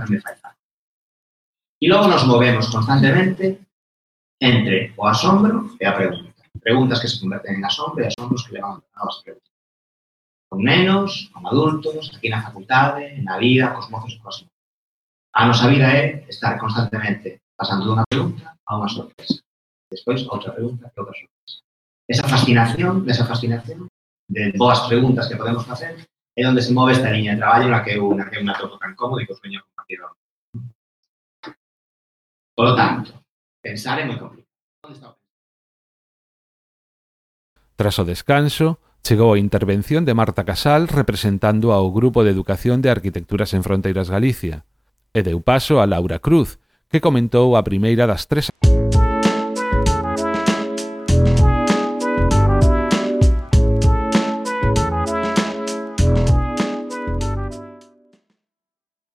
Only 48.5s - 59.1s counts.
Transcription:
48.62 upright bass A1, vibraphone A3 C#4 E4 G#4 C#5, kick, closed hi-hat
48.92 muted trumpet A4, kick, closed hi-hat, shaker
49.09 vibraphone A3 C#4 E4 A4 C#5
49.23 snare, closed hi-hat
49.56 muted trumpet B4, shaker
49.70 upright bass A1, vibraphone A3 C#4 E4 G#4 C#5
49.86 upright bass E2, muted trumpet A4, closed hi-hat
50.03 muted trumpet G#4
50.17 muted trumpet E4, shaker
50.34 snare
50.46 snare, closed hi-hat
50.78 closed hi-hat, shaker
51.08 upright bass E1, vibraphone B3 D4 E4 G#4 D5, closed hi-hat
51.26 snare
51.37 muted trumpet G#4, kick, closed hi-hat, shaker
51.54 vibraphone B3 D4 E4 G#4 D5
51.67 snare, closed hi-hat
52.00 muted trumpet B4, shaker
52.17 upright bass E1
52.29 upright bass G1, vibraphone B3 D4 F#4 G4 D5, muted trumpet A4, closed hi-hat
52.49 muted trumpet G4
52.61 muted trumpet E4, kick, shaker
52.76 vibraphone B3 D4 F#4 G4 D5
52.91 snare, closed hi-hat
53.21 kick, closed hi-hat, shaker
53.51 upright bass A1, vibraphone A3 C#4 E4 G#4 C#5, kick, closed hi-hat
53.82 muted trumpet A4, kick, closed hi-hat, shaker
53.99 vibraphone A3 C#4 E4 A4 C#5
54.12 snare, closed hi-hat
54.45 muted trumpet B4, shaker
54.60 upright bass A1, vibraphone A3 C#4 E4 G#4 C#5
54.75 upright bass E2, muted trumpet A4, closed hi-hat
54.91 muted trumpet G#4
55.07 muted trumpet E4, shaker
55.23 snare
55.36 snare, closed hi-hat
55.68 closed hi-hat, shaker
55.98 upright bass E1, vibraphone B3 D4 E4 G#4 D5, closed hi-hat
56.16 snare
56.27 muted trumpet G#4, kick, closed hi-hat, shaker
56.44 vibraphone B3 D4 E4 G#4 D5
56.57 snare, closed hi-hat
56.89 muted trumpet B4, shaker
57.07 upright bass E1
57.18 upright bass G1, vibraphone B3 D4 F#4 G4 D5, muted trumpet A4, closed hi-hat
57.36 muted trumpet G4
57.50 muted trumpet E4, shaker
57.66 vibraphone B3 D4 F#4 G4 D5
57.81 closed hi-hat
58.13 snare, closed hi-hat, shaker
58.30 snare

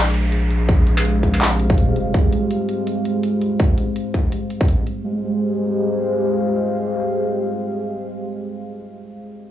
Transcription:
Already playing: sub bass A#1, ambient pad G#3 G4 C5 F5, downlifter
0.14 closed hi-hat
0.32 closed hi-hat
0.51 closed hi-hat
0.69 kick, closed hi-hat
0.87 closed hi-hat
0.97 struck metal
1.05 closed hi-hat
1.23 sub bass A#1, kick, closed hi-hat
1.34 struck metal
1.42 clap, closed hi-hat
1.60 closed hi-hat
1.70 kick
1.78 sub bass D#1, closed hi-hat
1.96 sub bass F1, closed hi-hat
2.14 kick, closed hi-hat
2.32 closed hi-hat
2.51 closed hi-hat
2.69 closed hi-hat
2.87 closed hi-hat
3.05 closed hi-hat
3.23 closed hi-hat
3.41 closed hi-hat
3.60 kick, closed hi-hat
3.78 closed hi-hat
3.96 closed hi-hat
4.14 kick, closed hi-hat
4.32 closed hi-hat
4.50 closed hi-hat
4.61 kick
4.69 closed hi-hat
4.87 closed hi-hat
5.05 ambient pad G#3
5.11 ambient pad G4
5.17 ambient pad C5
5.22 ambient pad F5

